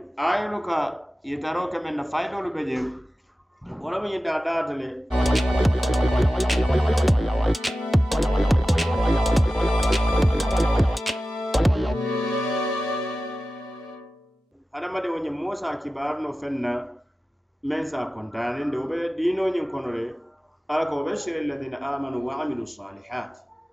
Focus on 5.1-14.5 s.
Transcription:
Already playing: B1 B3 F#4 A4 D5 F#5
5.25 B1, closed hi-hat
5.37 clap, closed hi-hat
5.54 B1
5.65 kick
5.83 cross-stick, closed hi-hat
5.94 closed hi-hat
6.11 B1
6.22 kick
6.40 closed hi-hat
6.51 clap, closed hi-hat
6.69 D2
6.98 cross-stick, closed hi-hat
7.08 A1 A3 G4 A4 B4 D5, kick, closed hi-hat
7.55 E5, closed hi-hat
7.65 clap, closed hi-hat
7.85 B5
7.94 kick
8.11 G1, cross-stick, closed hi-hat
8.22 closed hi-hat
8.51 kick
8.68 E2, kick, closed hi-hat
8.80 clap, closed hi-hat
8.87 D6
8.97 A1
9.26 A1, closed hi-hat
9.36 A4, kick, closed hi-hat
9.55 A1
9.83 A1, closed hi-hat
9.94 clap, closed hi-hat
10.12 A1
10.22 G1, kick
10.40 cross-stick, closed hi-hat
10.51 A1, closed hi-hat
10.57 closed hi-hat
10.60 closed hi-hat
10.79 kick
10.97 closed hi-hat
11.08 clap, closed hi-hat
11.54 A1, cross-stick, closed hi-hat
11.65 B1 B3, kick
11.75 F#4
11.84 C#5
11.91 D5

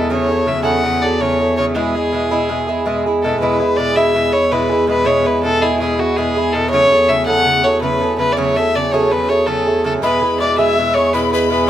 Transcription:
Already playing: E2 E4 G#4
0.10 C#3 F#3 A3 G#4 C#5
0.29 F#3 A3 G#4
0.46 C#3 F#3 A3 G#4 E5
0.63 C#3 F#3 A3 G#4 F#5
0.84 C#3 F#3 A3 G#4
1.02 F#3 A3 G#4 D5
1.20 C#3 F#3 A3 G#4 C#5
1.39 F#3 A3 G#4
1.57 C#3 F#3 A3 G#4 C#5
1.75 B2 G#3 E4 G#4
1.95 G#3 E4 G#4
2.12 B2 G#3 E4 G#4
2.31 B2 G#3 E4 G#4
2.49 B2 G#3 E4 G#4
2.67 G#3 E4 G#4
2.86 B2 G#3 E4 G#4
3.06 G#3 E4 G#4
3.22 B2 G#3 E4 G#4 A4
3.40 E2 B2 G#3 E4 G#4 B4
3.60 G#3 E4 G#4
3.77 B2 G#3 E4 G#4 D5
3.96 B2 G#3 E4 G#4 E5
4.14 B2 G#3 E4 G#4
4.31 G#3 E4 G#4 C#5
4.51 B2 G#3 E4 G#4 B4
4.70 G#3 E4 G#4
4.87 B2 G#3 E4 G#4 B4
5.04 B2 G#3 E4 G#4 C#5
5.24 G#3 E4 G#4 B4
5.43 B2 G#3 E4 G#4 A4
5.62 B2 G#3 E4 G#4
5.80 B2 G#3 E4 G#4
5.99 G#3 E4 F#4 G#4
6.17 B2 G#3 E4 G#4
6.37 G#3 E4 G#4
6.53 B2 G#3 E4 G#4 A4
6.70 C#3 F#3 A3 C#5
6.74 G#4
6.92 F#3 A3 G#4
7.08 C#3 F#3 A3 G#4 E5
7.26 C#3 F#3 A3 G#4 F#5
7.45 C#3 F#3 A3 G#4
7.63 F#3 A3 G#4 C#5
7.82 C#3 F#3 A3 G#4 B4
8.01 F#3 A3 G#4
8.18 C#3 F#3 A3 G#4 B4
8.32 D5
8.37 C#3 F#3 A3 G#4 C#5
8.57 F#3 A3 G#4 E5
8.75 C#3 F#3 A3 G#4 D5
8.92 C#3 F#3 A3 G#4 C#5
9.12 C#3 F#3 A3 G#4 B4
9.29 F#3 A3 G#4 C#5
9.46 C#3 F#3 A3 G#4 A4
9.67 F#3 A3 G#4
9.84 C#3 F#3 A3 G#4 A4
10.02 E2 B2 G#3 E4 G#4 B4 B5
10.22 G#3 E4 G#4
10.40 B2 G#3 E4 G#4 D5 D6
10.58 B2 G#3 E4 G#4 E5 E6
10.78 B2 G#3 E4 G#4
10.94 E4 G#4 C#5 C#6
10.98 G#3
11.13 B2 G#3 E4 G#4 B4 B5
11.32 G#3 E4 G#4 B4 B5
11.50 B2 G#3 E4 G#4 B4

